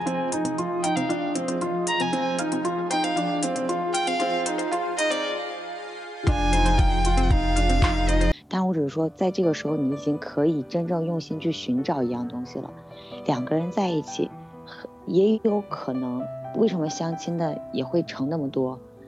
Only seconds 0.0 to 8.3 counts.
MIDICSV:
0, 0, Header, 1, 7, 480
1, 0, Start_track
1, 0, Tempo, 517241
1, 61, Time_signature, 4, 2, 24, 8
1, 7719, End_track
2, 0, Start_track
2, 0, Title_t, "Violin"
2, 0, Program_c, 0, 40
2, 0, Note_on_c, 0, 80, 91
2, 174, Note_off_c, 0, 80, 0
2, 770, Note_on_c, 0, 79, 96
2, 891, Note_on_c, 0, 77, 85
2, 904, Note_off_c, 0, 79, 0
2, 1136, Note_off_c, 0, 77, 0
2, 1745, Note_on_c, 0, 82, 99
2, 1868, Note_on_c, 0, 80, 92
2, 1882, Note_off_c, 0, 82, 0
2, 2104, Note_off_c, 0, 80, 0
2, 2700, Note_on_c, 0, 79, 100
2, 2823, Note_on_c, 0, 77, 88
2, 2837, Note_off_c, 0, 79, 0
2, 3062, Note_off_c, 0, 77, 0
2, 3652, Note_on_c, 0, 79, 103
2, 3780, Note_on_c, 0, 77, 96
2, 3793, Note_off_c, 0, 79, 0
2, 4020, Note_off_c, 0, 77, 0
2, 4617, Note_on_c, 0, 75, 105
2, 4740, Note_on_c, 0, 74, 98
2, 4754, Note_off_c, 0, 75, 0
2, 4860, Note_off_c, 0, 74, 0
2, 5839, Note_on_c, 0, 80, 90
2, 6308, Note_on_c, 0, 79, 88
2, 6322, Note_off_c, 0, 80, 0
2, 6712, Note_off_c, 0, 79, 0
2, 6712, Note_on_c, 0, 79, 68
2, 6787, Note_on_c, 0, 77, 92
2, 6801, Note_off_c, 0, 79, 0
2, 7503, Note_on_c, 0, 75, 90
2, 7517, Note_off_c, 0, 77, 0
2, 7719, Note_off_c, 0, 75, 0
2, 7719, End_track
3, 0, Start_track
3, 0, Title_t, "Ambient pad"
3, 0, Program_c, 1, 92
3, 0, Note_on_c, 1, 53, 75
3, 0, Note_on_c, 1, 65, 80
3, 0, Note_on_c, 1, 68, 81
3, 0, Note_on_c, 1, 75, 68
3, 2929, Note_on_c, 1, 77, 78
3, 3068, Note_off_c, 1, 75, 0
3, 6923, Note_on_c, 1, 75, 89
3, 7374, Note_off_c, 1, 77, 0
3, 7719, Note_off_c, 1, 53, 0
3, 7719, Note_off_c, 1, 65, 0
3, 7719, Note_off_c, 1, 68, 0
3, 7719, Note_off_c, 1, 75, 0
3, 7719, End_track
4, 0, Start_track
4, 0, Title_t, "Synth arpeggio sound"
4, 0, Program_c, 2, 84
4, 53, Note_on_c, 2, 65, 72
4, 113, Note_off_c, 2, 65, 0
4, 414, Note_on_c, 2, 60, 72
4, 502, Note_off_c, 2, 60, 0
4, 776, Note_on_c, 2, 77, 78
4, 835, Note_off_c, 2, 77, 0
4, 897, Note_on_c, 2, 60, 75
4, 955, Note_off_c, 2, 60, 0
4, 1014, Note_on_c, 2, 65, 96
4, 1074, Note_off_c, 2, 65, 0
4, 1256, Note_on_c, 2, 72, 74
4, 1315, Note_off_c, 2, 72, 0
4, 1376, Note_on_c, 2, 72, 75
4, 1435, Note_off_c, 2, 72, 0
4, 1502, Note_on_c, 2, 65, 83
4, 1558, Note_off_c, 2, 65, 0
4, 1859, Note_on_c, 2, 60, 80
4, 1945, Note_off_c, 2, 60, 0
4, 2218, Note_on_c, 2, 77, 76
4, 2276, Note_off_c, 2, 77, 0
4, 2343, Note_on_c, 2, 60, 74
4, 2398, Note_off_c, 2, 60, 0
4, 2456, Note_on_c, 2, 65, 90
4, 2515, Note_off_c, 2, 65, 0
4, 2696, Note_on_c, 2, 72, 85
4, 2755, Note_off_c, 2, 72, 0
4, 2819, Note_on_c, 2, 72, 78
4, 2877, Note_off_c, 2, 72, 0
4, 2932, Note_on_c, 2, 65, 80
4, 2993, Note_off_c, 2, 65, 0
4, 3299, Note_on_c, 2, 60, 78
4, 3384, Note_off_c, 2, 60, 0
4, 3654, Note_on_c, 2, 77, 72
4, 3714, Note_off_c, 2, 77, 0
4, 3780, Note_on_c, 2, 60, 77
4, 3837, Note_off_c, 2, 60, 0
4, 3894, Note_on_c, 2, 65, 96
4, 3954, Note_off_c, 2, 65, 0
4, 4139, Note_on_c, 2, 72, 77
4, 4196, Note_off_c, 2, 72, 0
4, 4252, Note_on_c, 2, 72, 77
4, 4313, Note_off_c, 2, 72, 0
4, 4375, Note_on_c, 2, 65, 84
4, 4434, Note_off_c, 2, 65, 0
4, 4735, Note_on_c, 2, 60, 84
4, 4823, Note_off_c, 2, 60, 0
4, 5816, Note_on_c, 2, 65, 101
4, 5875, Note_off_c, 2, 65, 0
4, 6058, Note_on_c, 2, 72, 76
4, 6116, Note_off_c, 2, 72, 0
4, 6176, Note_on_c, 2, 72, 78
4, 6235, Note_off_c, 2, 72, 0
4, 6292, Note_on_c, 2, 65, 82
4, 6353, Note_off_c, 2, 65, 0
4, 6657, Note_on_c, 2, 60, 84
4, 6743, Note_off_c, 2, 60, 0
4, 7015, Note_on_c, 2, 77, 82
4, 7074, Note_off_c, 2, 77, 0
4, 7140, Note_on_c, 2, 60, 81
4, 7197, Note_off_c, 2, 60, 0
4, 7262, Note_on_c, 2, 65, 104
4, 7318, Note_off_c, 2, 65, 0
4, 7497, Note_on_c, 2, 72, 76
4, 7556, Note_off_c, 2, 72, 0
4, 7617, Note_on_c, 2, 72, 74
4, 7675, Note_off_c, 2, 72, 0
4, 7719, End_track
5, 0, Start_track
5, 0, Title_t, "Felt piano"
5, 0, Program_c, 3, 0
5, 59, Note_on_c, 3, 60, 89
5, 254, Note_off_c, 3, 60, 0
5, 301, Note_on_c, 3, 63, 70
5, 495, Note_off_c, 3, 63, 0
5, 541, Note_on_c, 3, 65, 83
5, 735, Note_off_c, 3, 65, 0
5, 780, Note_on_c, 3, 63, 77
5, 975, Note_off_c, 3, 63, 0
5, 1017, Note_on_c, 3, 62, 80
5, 1213, Note_off_c, 3, 62, 0
5, 1259, Note_on_c, 3, 60, 78
5, 1454, Note_off_c, 3, 60, 0
5, 1498, Note_on_c, 3, 65, 79
5, 1888, Note_off_c, 3, 65, 0
5, 1974, Note_on_c, 3, 60, 93
5, 2171, Note_off_c, 3, 60, 0
5, 2218, Note_on_c, 3, 63, 74
5, 2414, Note_off_c, 3, 63, 0
5, 2459, Note_on_c, 3, 65, 82
5, 2654, Note_off_c, 3, 65, 0
5, 2700, Note_on_c, 3, 63, 77
5, 2895, Note_off_c, 3, 63, 0
5, 2946, Note_on_c, 3, 62, 84
5, 3138, Note_off_c, 3, 62, 0
5, 3188, Note_on_c, 3, 60, 82
5, 3379, Note_off_c, 3, 60, 0
5, 3422, Note_on_c, 3, 65, 89
5, 3810, Note_off_c, 3, 65, 0
5, 3908, Note_on_c, 3, 60, 96
5, 4100, Note_off_c, 3, 60, 0
5, 4145, Note_on_c, 3, 63, 76
5, 4338, Note_off_c, 3, 63, 0
5, 4382, Note_on_c, 3, 65, 90
5, 4576, Note_off_c, 3, 65, 0
5, 4627, Note_on_c, 3, 63, 80
5, 4819, Note_off_c, 3, 63, 0
5, 5828, Note_on_c, 3, 62, 96
5, 6020, Note_off_c, 3, 62, 0
5, 6071, Note_on_c, 3, 63, 75
5, 6455, Note_off_c, 3, 63, 0
5, 6551, Note_on_c, 3, 65, 81
5, 6741, Note_off_c, 3, 65, 0
5, 6786, Note_on_c, 3, 63, 81
5, 6978, Note_off_c, 3, 63, 0
5, 7026, Note_on_c, 3, 62, 78
5, 7218, Note_off_c, 3, 62, 0
5, 7265, Note_on_c, 3, 63, 89
5, 7458, Note_off_c, 3, 63, 0
5, 7507, Note_on_c, 3, 63, 82
5, 7699, Note_off_c, 3, 63, 0
5, 7719, End_track
6, 0, Start_track
6, 0, Title_t, "Sub bass"
6, 0, Program_c, 4, 38
6, 0, Note_on_c, 4, 29, 82
6, 4856, Note_off_c, 4, 29, 0
6, 5821, Note_on_c, 4, 29, 88
6, 7719, Note_off_c, 4, 29, 0
6, 7719, End_track
7, 0, Start_track
7, 0, Title_t, "Drums"
7, 63, Note_on_c, 9, 42, 28
7, 156, Note_off_c, 9, 42, 0
7, 299, Note_on_c, 9, 42, 68
7, 392, Note_off_c, 9, 42, 0
7, 418, Note_on_c, 9, 42, 38
7, 510, Note_off_c, 9, 42, 0
7, 542, Note_on_c, 9, 42, 31
7, 634, Note_off_c, 9, 42, 0
7, 778, Note_on_c, 9, 42, 74
7, 871, Note_off_c, 9, 42, 0
7, 899, Note_on_c, 9, 42, 39
7, 991, Note_off_c, 9, 42, 0
7, 1021, Note_on_c, 9, 42, 28
7, 1114, Note_off_c, 9, 42, 0
7, 1257, Note_on_c, 9, 42, 71
7, 1350, Note_off_c, 9, 42, 0
7, 1376, Note_on_c, 9, 42, 39
7, 1468, Note_off_c, 9, 42, 0
7, 1497, Note_on_c, 9, 42, 30
7, 1590, Note_off_c, 9, 42, 0
7, 1734, Note_on_c, 9, 42, 67
7, 1827, Note_off_c, 9, 42, 0
7, 1854, Note_on_c, 9, 42, 38
7, 1947, Note_off_c, 9, 42, 0
7, 1977, Note_on_c, 9, 42, 29
7, 2069, Note_off_c, 9, 42, 0
7, 2214, Note_on_c, 9, 42, 68
7, 2307, Note_off_c, 9, 42, 0
7, 2337, Note_on_c, 9, 42, 41
7, 2430, Note_off_c, 9, 42, 0
7, 2458, Note_on_c, 9, 42, 31
7, 2551, Note_off_c, 9, 42, 0
7, 2698, Note_on_c, 9, 42, 73
7, 2791, Note_off_c, 9, 42, 0
7, 2820, Note_on_c, 9, 42, 41
7, 2913, Note_off_c, 9, 42, 0
7, 2941, Note_on_c, 9, 42, 32
7, 3034, Note_off_c, 9, 42, 0
7, 3179, Note_on_c, 9, 42, 73
7, 3272, Note_off_c, 9, 42, 0
7, 3302, Note_on_c, 9, 42, 44
7, 3395, Note_off_c, 9, 42, 0
7, 3426, Note_on_c, 9, 42, 32
7, 3519, Note_off_c, 9, 42, 0
7, 3661, Note_on_c, 9, 42, 77
7, 3753, Note_off_c, 9, 42, 0
7, 3778, Note_on_c, 9, 42, 40
7, 3871, Note_off_c, 9, 42, 0
7, 3896, Note_on_c, 9, 42, 31
7, 3989, Note_off_c, 9, 42, 0
7, 4139, Note_on_c, 9, 42, 79
7, 4232, Note_off_c, 9, 42, 0
7, 4261, Note_on_c, 9, 42, 40
7, 4354, Note_off_c, 9, 42, 0
7, 4385, Note_on_c, 9, 42, 33
7, 4478, Note_off_c, 9, 42, 0
7, 4626, Note_on_c, 9, 42, 75
7, 4719, Note_off_c, 9, 42, 0
7, 4747, Note_on_c, 9, 42, 45
7, 4840, Note_off_c, 9, 42, 0
7, 5822, Note_on_c, 9, 36, 108
7, 5822, Note_on_c, 9, 42, 31
7, 5914, Note_off_c, 9, 36, 0
7, 5915, Note_off_c, 9, 42, 0
7, 6059, Note_on_c, 9, 42, 71
7, 6152, Note_off_c, 9, 42, 0
7, 6179, Note_on_c, 9, 42, 41
7, 6272, Note_off_c, 9, 42, 0
7, 6299, Note_on_c, 9, 42, 31
7, 6301, Note_on_c, 9, 36, 111
7, 6392, Note_off_c, 9, 42, 0
7, 6394, Note_off_c, 9, 36, 0
7, 6540, Note_on_c, 9, 42, 78
7, 6633, Note_off_c, 9, 42, 0
7, 6658, Note_on_c, 9, 42, 42
7, 6751, Note_off_c, 9, 42, 0
7, 6780, Note_on_c, 9, 36, 100
7, 6781, Note_on_c, 9, 42, 29
7, 6872, Note_off_c, 9, 36, 0
7, 6873, Note_off_c, 9, 42, 0
7, 7021, Note_on_c, 9, 42, 73
7, 7114, Note_off_c, 9, 42, 0
7, 7141, Note_on_c, 9, 42, 42
7, 7234, Note_off_c, 9, 42, 0
7, 7259, Note_on_c, 9, 36, 102
7, 7266, Note_on_c, 9, 39, 78
7, 7266, Note_on_c, 9, 42, 31
7, 7352, Note_off_c, 9, 36, 0
7, 7358, Note_off_c, 9, 39, 0
7, 7358, Note_off_c, 9, 42, 0
7, 7504, Note_on_c, 9, 42, 72
7, 7597, Note_off_c, 9, 42, 0
7, 7620, Note_on_c, 9, 42, 40
7, 7713, Note_off_c, 9, 42, 0
7, 7719, End_track
0, 0, End_of_file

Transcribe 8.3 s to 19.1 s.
但我只是说，在这个时候，你已经可以真正用心去寻找一样东西了。两个人在一起，也有可能，为什么相亲的也会成那么多？